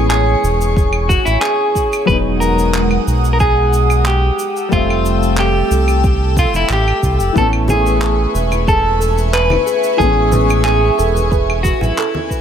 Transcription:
Already playing: A1 E3 G#3 B3 C#4 C#5 G#5 C#6
0.10 G#4, clap, shaker
0.43 E1, shaker
0.61 shaker
0.76 kick, shaker
0.93 claves
1.09 F#4, kick, shaker
1.25 A1 E4, shaker
1.41 G#4, clap, shaker
1.75 kick, shaker
1.93 claves, shaker
2.05 E1 F#3 G#3 B4 F#5 D#6, kick, shaker
2.10 B3 D#4
2.40 A#4, shaker
2.59 shaker
2.75 clap, shaker
2.91 claves
3.07 B1, shaker
3.24 shaker
3.33 A#4
3.40 G#4, kick, shaker
3.73 shaker
3.90 claves, shaker
4.06 G4, clap, shaker
4.39 A4 G5 E6, shaker
4.57 shaker
4.69 F1 G3 A3 F4, kick, shaker
4.73 C4 E5
4.90 claves
5.05 shaker
5.23 shaker
5.38 G4, clap, shaker
5.71 C2, shaker
5.88 claves, shaker
6.04 kick, shaker
6.37 F4, kick, shaker
6.54 F1 E4, shaker
6.69 A1 G4, clap, shaker
6.88 claves
7.03 C2, kick, shaker
7.19 F1, shaker
7.33 A1 E3 A3 B4 E5 G#5 C#6, kick, shaker
7.37 B3 C#4 A4
7.53 claves
7.68 G#4, high conga, low conga, shaker
7.86 shaker
8.02 A4, clap, shaker
8.34 E1 B4, shaker
8.51 high conga, claves, shaker
8.67 G#4 A4, kick, shaker
9.00 A4, shaker
9.18 shaker
9.33 B4, clap, shaker
9.50 high conga, claves
9.66 G#4, shaker
9.83 shaker
9.97 A1 E3 G#3 G#4 A4, kick, shaker
10.01 B3 C#4
10.32 B4, high conga, low conga, shaker
10.50 claves, shaker
10.64 G#4, clap, shaker
10.98 E1 A4, shaker
11.15 high conga, shaker
11.31 B4, kick, shaker
11.50 claves
11.63 F#4 G#4, kick, shaker
11.81 A1 E4, low conga, shaker
11.97 A4, clap, shaker
12.15 high conga
12.30 B4, kick, shaker

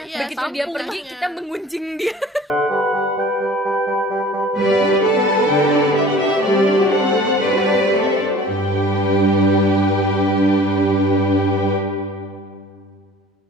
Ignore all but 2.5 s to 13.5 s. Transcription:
Already playing: A4 F#5 C6
2.69 G3 B4 F#5 B5
2.94 G3 B4 B5
3.17 G3 B4 G5 B5
3.41 G3 B4 B5
3.64 G3 B4 B5
3.87 G3 B4 B5
4.11 G3 B4 B5
4.34 G3 B4 B5
4.58 G3 B4 D5
4.70 B3
4.82 D4
4.92 G4
5.04 D4 A4 A5
5.15 B3
5.27 G3
5.39 B3
5.49 D3 D4 G5
5.62 G4
5.74 D4 D5
5.85 B3
5.96 G3 G4 E5
6.07 B3 F#5
6.18 D4 E5
6.30 G4
6.41 G3 A3 C5 D5
6.55 C4
6.67 D4
6.78 F#4
6.90 D4 A4 F#5
7.03 C4
7.15 A3
7.28 C4
7.41 G3 D4 B4 D5
7.53 F#4
7.66 D4
7.78 C4
7.92 A3 A4
8.04 C4 E5
8.15 D5
8.20 D4
8.27 C5
8.34 F#4
8.39 D5
8.47 G2 G3 D4 G4 B4 G5

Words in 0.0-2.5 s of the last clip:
Iya, Begitu dia pergi kita mengunjing dia.